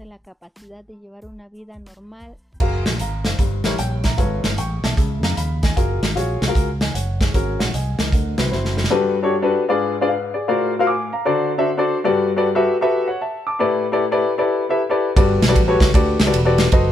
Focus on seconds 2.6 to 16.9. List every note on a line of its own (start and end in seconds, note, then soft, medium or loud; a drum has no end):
2.60 2.82 F#1 medium
2.60 2.90 F#4 medium
2.60 2.90 G#4 medium
2.60 2.90 A#4 medium
2.60 2.91 F5 medium
2.60 2.84 A#5 medium
2.60 kick medium
2.60 crash medium
2.86 2.98 A#1 medium
2.86 snare loud
2.86 closed hi-hat medium
3.00 3.25 G#1 medium
3.00 3.24 F5 soft
3.00 3.24 A#5 medium
3.00 closed hi-hat medium
3.25 3.37 F#1 medium
3.25 3.64 C5 soft
3.25 3.63 F5 medium
3.25 snare medium
3.25 closed hi-hat medium
3.39 3.61 G1 medium
3.39 4.00 G2 medium
3.39 kick medium
3.39 closed hi-hat medium
3.64 3.77 A1 medium
3.64 3.74 E4 medium
3.64 3.74 G4 medium
3.64 3.74 A#4 medium
3.64 3.74 C#5 medium
3.64 snare loud
3.64 closed hi-hat medium
3.78 4.20 A#1 medium
3.78 4.03 C#5 soft
3.78 4.03 G5 medium
3.78 closed hi-hat medium
4.04 4.42 E5 medium
4.04 4.42 A#5 medium
4.04 kick medium
4.04 snare medium
4.04 closed hi-hat medium
4.17 4.40 G#1 medium
4.17 4.79 G#2 medium
4.17 4.48 F4 medium
4.17 4.48 A4 medium
4.17 4.48 B4 medium
4.17 4.48 C#5 medium
4.17 kick medium
4.17 closed hi-hat medium
4.44 4.56 G1 medium
4.44 snare loud
4.44 closed hi-hat medium
4.58 4.80 A1 medium
4.58 4.82 G5 soft
4.58 4.82 C#6 medium
4.58 closed hi-hat medium
4.84 4.95 B1 medium
4.84 5.21 E5 medium
4.84 5.21 A5 medium
4.84 snare loud
4.84 closed hi-hat medium
4.97 5.24 C#2 medium
4.97 5.58 C#3 medium
4.97 kick loud
4.97 closed hi-hat medium
5.23 5.35 F2 medium
5.23 5.36 F5 soft
5.23 5.36 A#5 medium
5.23 snare loud
5.23 closed hi-hat medium
5.37 5.71 D#2 medium
5.37 5.61 F5 soft
5.37 5.61 B5 medium
5.37 closed hi-hat medium
5.63 6.00 D#5 medium
5.63 6.00 G#5 medium
5.63 kick medium
5.63 snare medium
5.63 closed hi-hat medium
5.76 5.98 F#1 medium
5.76 6.06 F4 medium
5.76 6.06 F#4 medium
5.76 6.06 G#4 medium
5.76 6.07 A#4 medium
5.76 kick medium
5.76 closed hi-hat medium
6.02 6.14 G#1 medium
6.02 snare loud
6.02 closed hi-hat medium
6.16 6.38 A#1 medium
6.16 6.41 F4 medium
6.16 6.41 F#4 medium
6.16 6.41 G#4 medium
6.16 6.41 C#5 medium
6.16 closed hi-hat medium
6.42 6.53 C2 medium
6.42 snare loud
6.42 closed hi-hat medium
6.48 6.67 F4 medium
6.48 6.67 F#4 medium
6.48 6.67 G#4 medium
6.48 6.68 A#4 medium
6.55 6.89 C#2 medium
6.55 kick loud
6.55 closed hi-hat medium
6.81 6.94 D#5 soft
6.81 6.94 G#5 medium
6.81 snare loud
6.81 closed hi-hat medium
6.94 7.28 F#1 medium
6.94 7.19 C#5 medium
6.94 7.19 F#5 medium
6.94 closed hi-hat medium
7.21 7.33 G#4 soft
7.21 7.58 C#5 medium
7.21 kick medium
7.21 snare medium
7.21 closed hi-hat medium
7.34 7.56 G#1 medium
7.34 7.95 G#2 medium
7.34 7.64 C#4 medium
7.34 7.64 F#4 medium
7.34 7.64 G#4 medium
7.34 7.60 A#4 medium
7.34 kick medium
7.34 closed hi-hat medium
7.59 7.72 A#1 medium
7.59 7.73 C#5 soft
7.59 7.73 F#5 medium
7.59 snare loud
7.59 closed hi-hat medium
7.74 7.95 C2 medium
7.74 7.98 D#5 medium
7.74 7.98 G#5 medium
7.74 closed hi-hat medium
7.99 8.11 C#2 medium
7.99 8.37 A#4 soft
7.99 8.37 D#5 soft
7.99 snare loud
7.99 closed hi-hat medium
8.12 8.34 D2 medium
8.12 8.74 D3 medium
8.12 kick loud
8.12 closed hi-hat medium
8.38 8.50 C2 medium
8.38 8.47 C4 medium
8.38 8.47 E4 medium
8.38 8.47 F#4 medium
8.38 8.47 B4 medium
8.38 snare loud
8.38 closed hi-hat medium
8.51 8.85 F#1 medium
8.51 8.81 C4 medium
8.51 8.81 E4 medium
8.51 8.81 F#4 medium
8.51 8.81 C5 medium
8.51 snare soft
8.65 snare medium
8.77 snare medium
8.84 snare medium
8.90 9.52 G2 medium
8.90 9.15 D4 medium
8.90 9.16 F#4 medium
8.90 9.16 G4 medium
8.90 9.16 A4 medium
8.90 9.16 B4 medium
9.23 9.34 D4 medium
9.23 9.34 F#4 medium
9.23 9.34 G4 medium
9.23 9.34 A4 medium
9.23 9.34 C#5 loud
9.42 9.62 D4 medium
9.42 9.62 F#4 medium
9.42 9.62 G4 medium
9.42 9.62 A4 medium
9.42 9.62 B4 loud
9.69 10.30 G#2 medium
9.69 9.94 D4 medium
9.69 9.94 F4 medium
9.69 9.94 G#4 medium
9.69 9.94 B4 medium
9.69 9.94 D5 medium
10.01 10.12 D4 medium
10.01 10.12 F4 medium
10.01 10.08 G#4 medium
10.01 10.08 B4 medium
10.01 10.09 D5 medium
10.09 10.33 B4 medium
10.09 10.33 F5 medium
10.34 10.71 G#4 medium
10.34 10.47 D5 medium
10.48 11.08 A2 medium
10.48 10.72 F4 medium
10.48 10.73 F#4 medium
10.48 10.73 A#4 medium
10.48 10.73 C5 medium
10.48 10.73 D5 medium
10.79 10.90 F4 medium
10.79 10.90 F#4 medium
10.79 10.90 A#4 medium
10.79 10.91 C5 medium
10.79 10.87 F5 loud
10.87 11.11 G#5 medium
10.87 11.11 D6 medium
11.13 11.50 F5 medium
11.13 11.49 A#5 medium
11.25 11.86 D3 medium
11.25 11.50 D4 medium
11.25 11.50 F#4 medium
11.25 11.50 A4 medium
11.25 11.50 C5 medium
11.25 11.51 D5 loud
11.58 11.69 D4 medium
11.58 11.69 F#4 medium
11.58 11.69 A4 medium
11.58 11.69 C5 medium
11.58 11.69 E5 loud
11.77 11.97 D4 medium
11.77 11.97 F#4 medium
11.77 11.97 A4 medium
11.77 11.97 C5 medium
11.77 11.97 D5 loud
12.04 12.65 G2 medium
12.04 12.29 F#4 medium
12.04 12.29 G4 medium
12.04 12.29 A4 medium
12.04 12.29 B4 medium
12.04 12.29 D5 loud
12.36 12.47 F#4 medium
12.36 12.47 G4 medium
12.36 12.47 A4 medium
12.36 12.47 B4 medium
12.36 12.47 D5 loud
12.55 12.74 F#4 medium
12.55 12.75 G4 medium
12.55 12.75 A4 medium
12.55 12.75 B4 medium
12.55 12.75 E5 loud
12.81 13.06 F#4 medium
12.81 13.06 G4 medium
12.81 13.06 A4 medium
12.81 13.07 B4 medium
12.81 13.07 E5 loud
13.08 13.21 C#5 medium
13.08 13.20 F#5 medium
13.21 13.45 E5 medium
13.21 13.45 A5 medium
13.47 13.84 A5 medium
13.47 13.84 D6 medium
13.59 14.20 A2 medium
13.59 13.84 E4 medium
13.59 13.84 G4 medium
13.59 13.85 A4 medium
13.59 13.85 B4 medium
13.59 13.85 D5 loud
13.92 14.03 E4 medium
13.92 14.03 G4 medium
13.92 14.03 A4 medium
13.92 14.03 B4 medium
13.92 14.03 D5 loud
14.12 14.31 E4 medium
14.12 14.31 G4 medium
14.12 14.31 A4 medium
14.12 14.31 B4 medium
14.12 14.31 D5 loud
14.38 14.63 E4 medium
14.38 14.63 G4 medium
14.38 14.63 A4 medium
14.38 14.63 B4 medium
14.38 14.63 D5 medium
14.69 14.80 E4 medium
14.69 14.81 G4 medium
14.69 14.81 A4 medium
14.69 14.81 B4 medium
14.69 14.81 E5 medium
14.90 15.09 E4 medium
14.90 15.09 G4 medium
14.90 15.09 A4 medium
14.90 15.09 B4 medium
14.90 15.09 D5 loud
15.16 15.38 G1 loud
15.16 15.77 G2 medium
15.16 15.41 F#4 medium
15.16 15.41 G4 medium
15.16 15.41 A4 medium
15.16 15.41 B4 medium
15.16 15.41 D5 medium
15.16 kick loud
15.16 ride medium
15.42 15.55 B1 medium
15.42 snare loud
15.42 ride medium
15.48 15.59 F#4 medium
15.48 15.59 G4 medium
15.48 15.59 A4 medium
15.48 15.59 B4 medium
15.48 15.59 D5 medium
15.55 15.77 A1 medium
15.55 kick medium
15.55 ride medium
15.68 15.87 F#4 medium
15.68 15.87 G4 medium
15.68 15.87 A4 medium
15.68 15.87 B4 medium
15.68 15.88 C#5 loud
15.80 15.92 C#2 medium
15.80 kick loud
15.80 snare loud
15.80 ride medium
15.94 16.16 D2 loud
15.94 16.19 F#4 medium
15.94 16.19 G4 medium
15.94 16.19 A4 medium
15.94 16.19 B4 medium
15.94 16.19 D5 medium
15.94 kick loud
15.94 ride medium
16.20 16.31 C#2 loud
16.20 snare loud
16.20 ride medium
16.26 16.37 F#4 medium
16.26 16.37 G4 medium
16.26 16.37 A4 medium
16.26 16.37 B4 medium
16.26 16.37 D5 medium
16.34 16.67 E1 loud
16.34 ride medium
16.45 16.65 F#4 medium
16.45 16.65 G4 medium
16.45 16.65 A4 medium
16.45 16.65 B4 medium
16.45 16.65 D5 loud
16.58 snare loud
16.58 ride medium
16.72 16.91 F#1 loud
16.72 16.91 F#4 medium
16.72 16.91 A4 medium
16.72 16.91 B4 medium
16.72 16.91 C5 medium
16.72 16.91 D#5 medium
16.72 kick loud
16.72 ride medium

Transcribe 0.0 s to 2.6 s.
de la capacidad de llevar una vida normal